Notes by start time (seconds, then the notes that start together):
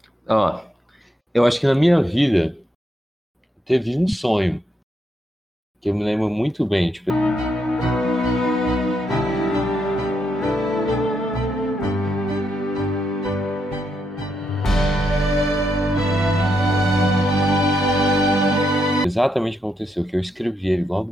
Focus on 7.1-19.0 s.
Already playing: B1 B2 F#3 A3 D#4 F#4
7.38 B1 B3 B4 F#5 B5
7.42 D#4
7.60 F#4
7.78 B1 F#3 B3 D#4 B4 F#5 B5
7.83 B4
8.04 F#3
8.23 B1 D#4 F#5 B5
8.46 F#3
8.66 B1 D#4 F#5 B5
8.89 F#3
9.08 B1 D3 G3 D4 E4 G4 G5 B5
9.52 B1 D4 G5 B5
9.76 D4
9.97 B1 B3 D4 B4 G5 B5
10.41 B1 G3 A3 D4 E4 A4 B4 G5 B5
10.87 B1 D4 G5 B5
11.33 B1 C4 D4 G5 B5
11.79 G1 G2 G3 B3 D4 G4
11.83 G5 B5
12.05 D3
12.28 G1 D4 G5 B5
12.52 D4
12.74 G1 D4 B4 G5 B5
13.23 G1 G3 D4 B4 G5 B5
13.70 G1 D3 D4 G5 B5
14.18 G1 D3 D4 G5 B5
14.43 D3
14.47 G2
14.56 B3
14.61 G2 D3 B3 D4 B4 D5
14.65 G1 D4 B4 D5, concert bass drum, crash
15.95 D3 E3 B3 B4 E5
16.38 F#3 F#5
17.25 G3 G5
18.54 B3 B5